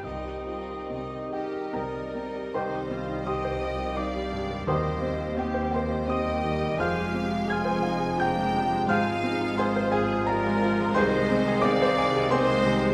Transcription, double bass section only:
\new Staff \with { instrumentName = "Double bass section" } { \clef bass \time 3/4 \key c \minor \tempo 4 = 86 c,4 c,4 c,4 | c,2. | ees,2. | f,,2. |
aes,,2. | \key aes \lydian c,2. | }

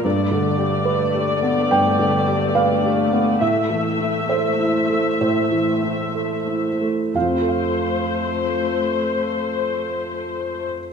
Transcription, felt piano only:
\new Staff \with { instrumentName = "Felt piano" } { \time 4/4 \key f \major \tempo 4 = 65 << { r2 g''4 f''4 | e''4 c''4 c''2 | <f, f c' f' a' f''>1 | } \\ { \tuplet 3/2 { g,8 d8 g'8 b'8 g'8 b8 g,8 d8 g'8 b'8 g'8 b8 } | \tuplet 3/2 { a,8 e8 e'8 a'8 e'8 a8 a,8 e8 e'8 a'8 e'8 a8 } | r1 | } >> }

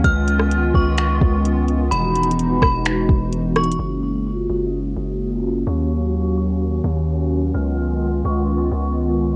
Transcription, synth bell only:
\new Staff \with { instrumentName = "Synth bell" } { \time 4/4 \key fis \major \tempo 4 = 128 eis'''4. cis'''4. r4 | b''4. b''8 r4. cis'''8 | fis'''4. dis'''4. r4 | cis'''4. cis'''8 r2 |
eis'''4. cis'''4. r4 | }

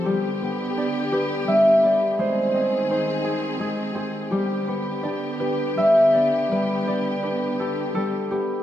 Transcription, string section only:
\new Staff \with { instrumentName = "String section" } { \time 6/8 \key g \mixolydian \tempo 4. = 56 <d b g'>2. | <ees c' aes'>2. | <d b g'>2.~ | <d b g'>2. | }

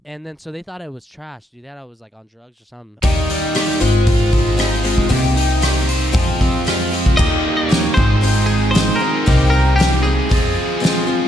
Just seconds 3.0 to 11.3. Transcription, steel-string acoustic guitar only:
\new Staff \with { instrumentName = "Steel-string acoustic guitar" } { \time 4/4 \key f \minor \tempo 4 = 116 <ees g bes ees' g'>4 <g bes ees' g'>8 <aes, ees f aes c' f'>4. <f aes c' f'>8 <f aes c' f'>8 | <c ees bes c' g'>4 <ees bes c' g'>4 <f, c f aes c' f'>4 <f aes c' f'>8 <f aes c' f'>8 | <ees bes ees' g'>4 <ees bes ees' g'>8 <f aes c' aes'>8 <f aes c' aes'>4 <f aes c' aes'>8 <f aes c' aes'>8 | <c ees bes c' g'>4 <ees bes c' g'>8 <bes c' g'>8 <f aes c' f'>4 <f aes c' f'>8 <f aes c' f'>8 | }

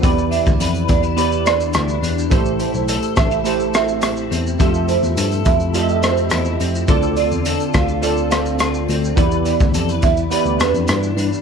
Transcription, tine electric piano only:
\new Staff \with { instrumentName = "Tine electric piano" } { \clef bass \time 4/4 \key e \phrygian \tempo 4 = 105 e,8. d,16 f,8 e,4. d,8 e,8 | a,,8. b,,8 r16 a,,2 e,8 | f,8. e,16 g,8 f,4. e,8 f,8 | d,8. e,8 r16 d,2 d,8 |
e,8. d,16 f,8 e,8 r16 d,16 e,16 f,16 g,8 g,16 r16 | }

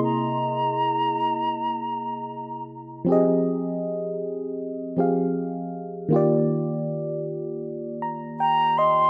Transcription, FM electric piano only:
\new Staff \with { instrumentName = "FM electric piano" } { \time 4/4 \key ees \major \tempo 4 = 79 << { r1 | r1 | r2 r8 bes''8 g''8 ees''8 | } \\ { <c bes e' gis' dis''>2.~ <c bes e' gis' dis''>8 r8 | <f c' g' aes' ees''>2~ <f c' g' aes' ees''>8 <f c' g' aes' f''>4. | <ees bes f' g' d''>1 | } >> }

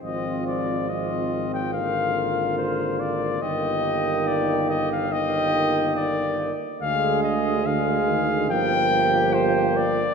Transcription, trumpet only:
\new Staff \with { instrumentName = "Trumpet" } { \time 4/4 \key ees \major \tempo 4 = 71 ees''8 d''8 ees''8. g''16 f''4 c''8 d''8 | ees''4 d''8 ees''16 f''16 ees''4 d''8. r16 | f''8 ees''8 f''4 g''4 c''8 d''8 | }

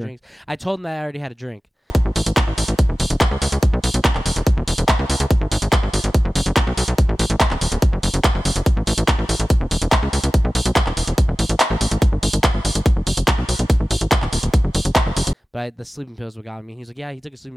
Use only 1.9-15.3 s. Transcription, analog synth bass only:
\new Staff \with { instrumentName = "Analog synth bass" } { \clef bass \time 4/4 \key gis \phrygian \tempo 4 = 143 r16 a,,16 a,,16 a,,16 r16 a,,16 a,,16 a,,16 r16 e,,16 e,,16 e,,16 r16 cis,16 cis,16 cis,16 | r16 b,,16 b,,16 b,,16 r16 e,,16 e,,16 e,,16 r16 e,,16 e,,16 e,,16 r16 cis,16 cis,16 cis,16 | r16 gis,,16 gis,,16 gis,,16 r16 gis,,16 gis,,16 gis,,16 r16 fis,,16 fis,,16 fis,,16 r16 b,,16 b,,16 b,,16 | r16 a,,16 a,,16 a,,16 r16 dis,,16 dis,,16 dis,,16 r16 fis,,16 fis,,16 fis,,16 r16 fis,,16 fis,,16 fis,,16 |
r16 a,,16 a,,16 a,,16 r16 a,,16 a,,16 a,,16 r16 e,,16 e,,16 e,,16 r16 cis,16 cis,16 cis,16 | r16 b,,16 b,,16 b,,16 r16 e,,16 e,,16 e,,16 r16 e,,16 a,,16 a,,16 r16 a,,16 a,,16 a,,16 | r16 gis,,16 gis,,16 gis,,16 r16 gis,,16 gis,,16 gis,,16 r16 fis,,16 fis,,16 fis,,16 r16 b,,16 b,,16 b,,16 | r16 a,,16 a,,16 a,,16 r16 dis,,16 dis,,16 dis,,16 r16 fis,,16 fis,,16 fis,,16 r16 fis,,16 fis,,16 fis,,16 | }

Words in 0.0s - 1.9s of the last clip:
drinks. I told him that I already had a drink.